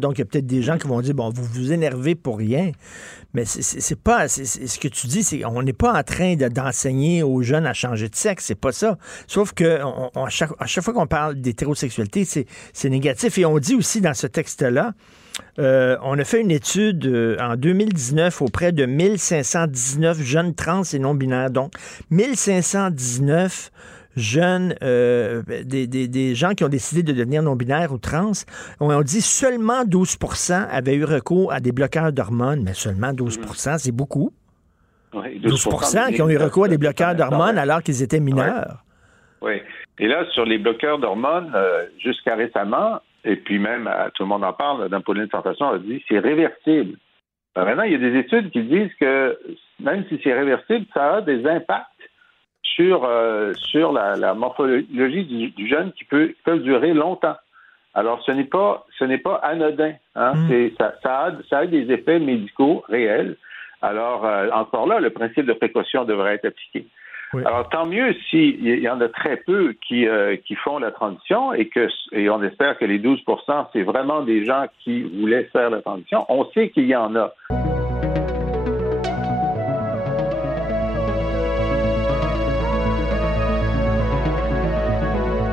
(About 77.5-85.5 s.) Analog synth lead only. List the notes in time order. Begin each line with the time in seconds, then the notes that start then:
77.52 B4
78.02 C#5
78.28 B4
78.53 A4
78.79 A4
79.05 F#5
79.55 E5
79.93 C#5
80.32 D#5
80.57 E5
80.95 C#5
81.33 B4
81.59 C#5
82.09 D#5
82.35 C#5
82.60 B4
83.11 D#5
83.36 D#5
83.61 C#5
84.00 B4
84.38 C#5
84.63 D#5
85.01 C#5
85.14 B4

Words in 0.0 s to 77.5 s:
Donc, il y a peut-être des gens qui vont dire bon, vous vous énervez pour rien. Mais c'est pas ce que tu dis, c'est on n'est pas en train d'enseigner aux jeunes à changer de sexe, c'est pas ça. Sauf que à chaque fois qu'on parle d'hétérosexualité, c'est négatif. Et on dit aussi dans ce texte-là euh, on a fait une étude euh, en 2019 auprès de 1519 jeunes trans et non-binaires. Donc, 1519 jeunes, euh, des, gens qui ont décidé de devenir non-binaires ou trans. On, dit seulement 12% avaient eu recours à des bloqueurs d'hormones, mais seulement 12% c'est beaucoup. 12%, qui ont eu recours à des bloqueurs d'hormones alors qu'ils étaient mineurs. Oui. Et là, sur les bloqueurs d'hormones, jusqu'à récemment, et puis même, euh, tout le monde en parle, Pauline Santation a dit c'est réversible. Ben, maintenant, il y a des études qui disent que même si c'est réversible, ça a des impacts sur, euh, sur la, morphologie du, jeune qui peut, peuvent durer longtemps. Alors, ce n'est pas, ce n'est pas anodin. Hein? Mm. Ça, ça, a, ça a des effets médicaux réels. Alors, euh, encore là, le principe de précaution devrait être appliqué. Alors, tant mieux s'il y en a très peu qui, euh, qui font la transition et que et on espère que les 12 c'est vraiment des gens qui voulaient faire la transition. On sait qu'il y en a.